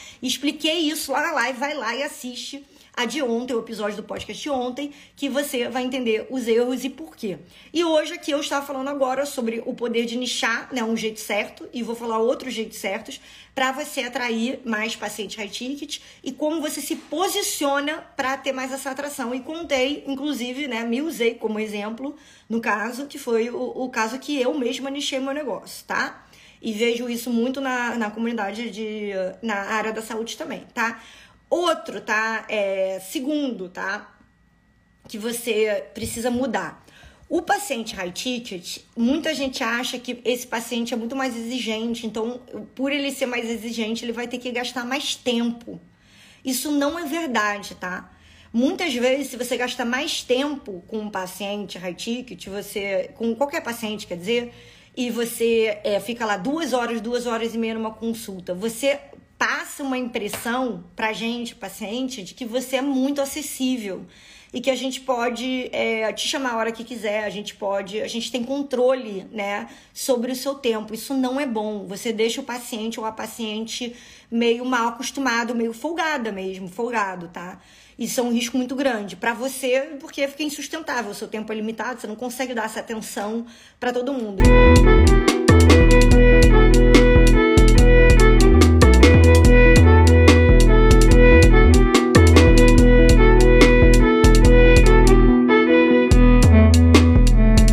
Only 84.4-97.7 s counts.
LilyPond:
<<
  \new Staff \with { instrumentName = "Cello" } { \time 4/4 \key c \lydian \tempo 4 = 144 b'4 a'8 g'8 r8 a'8 b'8 b'8 | b'4 a'8 b'4. a'4 | b'4 a'8 g'8 r8 a'8 b'8 b'8 | b'4 a'8 b'4. a'4 |
b'4 a'8 g'8 r8 a'8 b'8 b'8 | b'4 a'8 b'4. a'4 | b'4 a'8 g'8 r8 a'8 b'8 b'8 | b4 a8 b4. a4 | }
  \new Staff \with { instrumentName = "Synth keys" } { \time 4/4 \key c \lydian <b e'>8 e'8 fis'8 b8 b8 e'8 e'8 b8 | b8 e'8 fis'8 b8 b8 e'8 e'8 b8 | b8 e'8 fis'8 b8 b8 e'8 e'8 b8 | b8 e'8 fis'8 b8 b8 e'8 e'8 b8 |
b8 e'8 fis'8 b8 b8 e'8 e'8 b8 | b8 e'8 fis'8 b8 b8 e'8 e'8 b8 | b8 e'8 fis'8 b8 b8 e'8 e'8 b8 | r1 | }
  \new Staff \with { instrumentName = "808-style bass" } { \clef bass \time 4/4 \key c \lydian e,,8 e,16 e,,8 e,16 e,,16 r8. e,8. dis,,8. | e,,8. e,,4.~ e,,16 e,,8 r8 e,,8 | e,,8. e,,4 e,8. b,,8 e,16 e,8. | e,,8. e,4.~ e,16 e,,4 e,,8 |
e,,8 e,16 e,,8 e,16 e,,16 r8. e,8. dis,,8. | e,,8. e,,4.~ e,,16 e,,8 r8 e,,8 | e,,8. e,,4~ e,,16 r2 | e,,8. e,4.~ e,16 e,,4 e,,8 | }
  \new DrumStaff \with { instrumentName = "Drums" } \drummode { \time 4/4 hh8. hh16 r8 hh8 <hh sn>8 <hh ss>16 hh16 sn8 hh16 hh16 | hh8. hh16 r8 hh8 sn8. hh16 r8 hh16 hh16 | hh8. hh16 hh8 hh8 <hh sn>8 <hh ss>16 hh16 sn8 hh16 hh16 | hh8. hh16 r8 hh8 sn8. hh16 r8 hh16 hh16 |
hh8. hh16 r8 hh8 <hh sn>8 <hh ss>16 hh16 sn8 hh16 hh16 | hh8. hh16 r8 hh8 sn8. hh16 r8 hh16 hh16 | hh8. hh16 hh8 hh8 r4 r4 | hh8. hh16 r8 hh8 sn8. hh16 r8 hh16 hh16 | }
>>